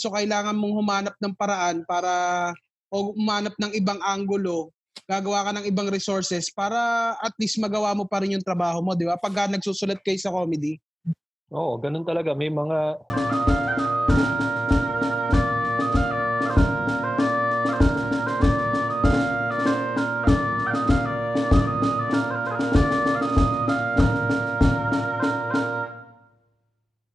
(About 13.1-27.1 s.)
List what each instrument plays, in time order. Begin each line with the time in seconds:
Already playing: bagpipes A#2 A#3
13.14 bagpipes C5, snare
13.18 bagpipes D5
13.30 bagpipes D#5 F5, snare
13.47 bagpipes F5, concert bass drum, snare
13.62 snare
13.68 bagpipes G5
13.72 bagpipes F5
13.77 bagpipes D#5, snare
14.08 bagpipes A#4, concert bass drum, snare
14.24 snare
14.39 snare
14.55 snare
14.71 concert bass drum, snare
15.01 snare
15.32 bagpipes D5, concert bass drum, snare
15.63 snare
15.79 bagpipes D#5, snare
15.94 bagpipes F5, concert bass drum, snare
16.11 bagpipes D5
16.41 snare
16.46 bagpipes F5
16.50 bagpipes C5
16.57 bagpipes A#4, concert bass drum, snare
16.87 snare
17.03 bagpipes C5
17.18 bagpipes D5, snare
17.50 snare
17.65 bagpipes F5, snare
17.73 bagpipes C5
17.80 bagpipes A#4, concert bass drum, snare
17.96 snare
18.11 snare
18.27 bagpipes C5, snare
18.42 bagpipes D5, concert bass drum, snare
18.58 snare
18.73 snare
18.89 bagpipes D#5, snare
19.04 bagpipes F5, concert bass drum, snare
19.20 snare
19.50 bagpipes D5, snare
19.66 bagpipes C5, snare
19.96 bagpipes A#4, snare
20.24 bagpipes D5 F5, concert bass drum, snare
20.58 snare
20.67 bagpipes F5 G5
20.73 bagpipes D#5, snare
20.89 bagpipes F5, concert bass drum, snare
21.05 bagpipes D5
21.35 snare
21.51 bagpipes D#5, concert bass drum, snare
21.58 bagpipes D5
21.66 bagpipes D#5
21.82 snare
21.99 bagpipes D5
22.13 bagpipes A#4, snare
22.30 bagpipes C5
22.35 bagpipes A#4
22.44 bagpipes C5, snare
22.51 bagpipes G#4
22.55 bagpipes A#4, snare
22.75 bagpipes D5, concert bass drum, snare
22.91 snare
23.06 snare
23.15 bagpipes F5
23.21 bagpipes D#5, snare
23.37 concert bass drum, snare
23.52 snare
23.68 bagpipes F5, snare
23.98 bagpipes A#4, concert bass drum, snare
24.14 snare
24.30 snare
24.45 snare
24.61 concert bass drum, snare
24.92 snare
25.20 bagpipes A#4 C5, snare
25.50 bagpipes A#4 C5, snare